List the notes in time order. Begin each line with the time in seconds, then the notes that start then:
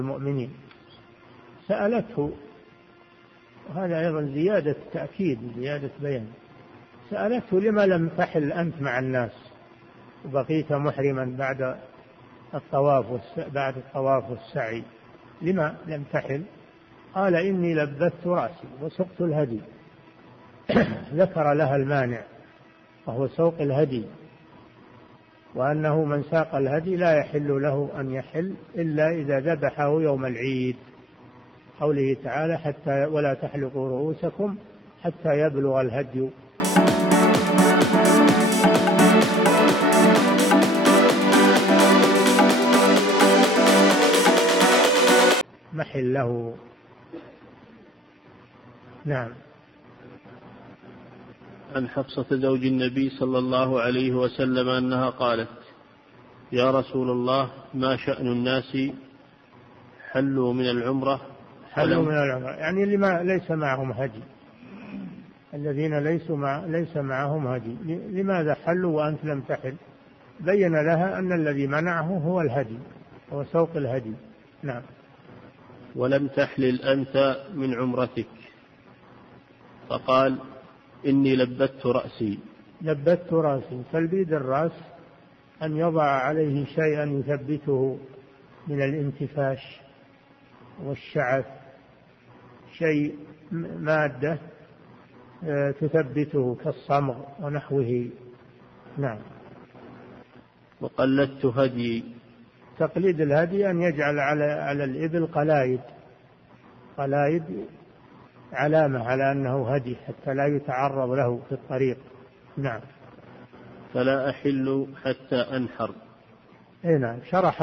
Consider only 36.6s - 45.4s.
Already playing: F#3 A3 D4 A4, riser
36.65 open hi-hat
36.76 F#3 A3 D4 E4, closed hi-hat, high woodblock
36.88 kick, snare, closed hi-hat
37.00 closed hi-hat
37.11 F#3 A3 D4 F#4 A4 E5, open hi-hat
37.23 closed hi-hat
37.35 F#3 A3 D4 A4 D5, kick, snare, closed hi-hat
37.47 closed hi-hat
37.58 F#3 A3 D4 F#4 A4 F#5, open hi-hat
37.70 closed hi-hat
37.82 kick, snare, closed hi-hat
37.93 F#3 A3 D4 E4, closed hi-hat
38.05 F#3 A3 D4 A4 D5, open hi-hat
38.17 closed hi-hat
38.28 F#3 A3 D4 F#4 A4 D5, kick, snare, closed hi-hat
38.40 open hi-hat
38.52 open hi-hat
38.63 F#3 A3 D4 E4, closed hi-hat, high woodblock
38.75 kick, snare, closed hi-hat
38.87 closed hi-hat, high woodblock
38.98 F#3 A3 D4 F#4 A4 E5, open hi-hat
39.11 closed hi-hat
39.22 F#3 A3 D4 A4 D5, kick, snare, closed hi-hat
39.34 closed hi-hat
39.45 F#3 A3 D4 A4 B4 E5, open hi-hat, high woodblock
39.57 F#3 A3 D4 A4 E5, closed hi-hat
39.69 kick, snare, closed hi-hat
39.80 F#3 A3 D4 F#4, closed hi-hat
39.92 open hi-hat
40.04 F#3 A3 D4 E4, closed hi-hat
40.15 G3 B3 D4 G4 B4 D5, kick, snare, closed hi-hat
40.28 closed hi-hat
40.39 snare, open hi-hat
40.51 G3 B3 D4 E4, closed hi-hat, high woodblock
40.63 kick, snare, closed hi-hat
40.75 closed hi-hat
40.86 G3 B3 D4 G4 B4 E5, snare, open hi-hat
40.98 closed hi-hat
41.10 G3 B3 D4 B4 D5, kick, snare, closed hi-hat
41.21 closed hi-hat
41.32 G3 B3 D4 G4 B4 G5, snare, open hi-hat
41.45 closed hi-hat
41.57 kick, snare, closed hi-hat
41.68 G3 B3 D4 E4, closed hi-hat
41.80 G3 B3 D4 B4 D5, snare, open hi-hat
41.92 closed hi-hat
42.03 G3 B3 D4 G4 B4 D5, kick, snare, closed hi-hat
42.15 open hi-hat
42.27 snare, open hi-hat
42.38 G3 B3 D4 E4, closed hi-hat, high woodblock
42.50 kick, snare, closed hi-hat
42.62 closed hi-hat
42.73 G3 B3 D4 G4 B4 E5, snare, open hi-hat
42.86 closed hi-hat
42.97 G3 B3 D4 B4 D5, kick, snare, closed hi-hat
43.09 closed hi-hat
43.20 G3 B3 D4 G4 B4 G5, snare, open hi-hat, high woodblock
43.32 closed hi-hat
43.44 kick, snare, closed hi-hat
43.55 G3 B3 D4 E4, closed hi-hat
43.68 G3 B3 D4 B4 D5, snare, open hi-hat
43.79 closed hi-hat
43.90 F#3 B3 D4 F#4 B4 D5, kick, snare, closed hi-hat
44.03 snare, closed hi-hat
44.14 snare, open hi-hat
44.26 F#3 B3 D4 E4, snare, closed hi-hat, high woodblock
44.38 kick, snare, closed hi-hat
44.50 snare, closed hi-hat
44.61 F#3 B3 D4 F#4 B4 E5, snare, open hi-hat
44.73 snare, closed hi-hat
44.85 F#3 B3 D4 B4 D5, kick, snare, closed hi-hat
44.97 snare, closed hi-hat
45.08 F#3 B3 D4 F#4 B4 F#5, snare, open hi-hat
45.20 snare, closed hi-hat
45.32 kick, snare, closed hi-hat